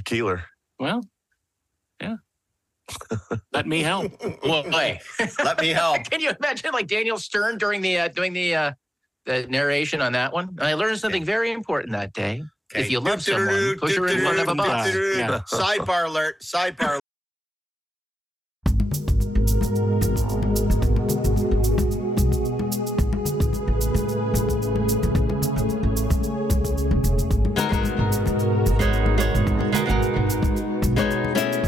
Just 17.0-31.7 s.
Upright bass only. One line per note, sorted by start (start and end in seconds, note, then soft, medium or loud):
18.66 18.78 G#1 medium
19.08 19.18 G#1 medium
19.35 19.56 G#1 medium
19.62 20.03 G#2 medium
20.01 20.65 G#1 medium
20.70 20.80 G#1 medium
20.82 20.94 G#1 medium
21.24 21.34 G#1 medium
21.51 21.72 G#1 medium
21.78 21.88 G#2 medium
22.18 22.29 B1 medium
22.99 23.10 A1 medium
23.40 23.50 A1 medium
23.68 23.88 A1 medium
23.94 24.35 A2 medium
24.34 24.97 A1 medium
25.03 25.13 A1 medium
25.15 25.26 A1 medium
25.56 25.66 A1 medium
25.83 26.04 A1 medium
26.11 26.21 A2 medium
26.50 26.92 C#2 medium
26.91 27.01 E1 medium
27.04 27.16 E1 medium
27.18 27.28 E2 medium
27.31 27.42 G#1 medium
27.72 27.82 G#1 medium
27.99 28.20 G#1 medium
28.26 28.68 G#2 medium
28.66 29.30 G#1 medium
29.35 29.45 G#1 medium
29.47 29.59 G#1 medium
29.90 29.99 G#1 medium
30.16 30.37 G#1 medium
30.43 30.53 G#2 medium
30.82 30.94 B1 medium
31.64 31.68 A1 medium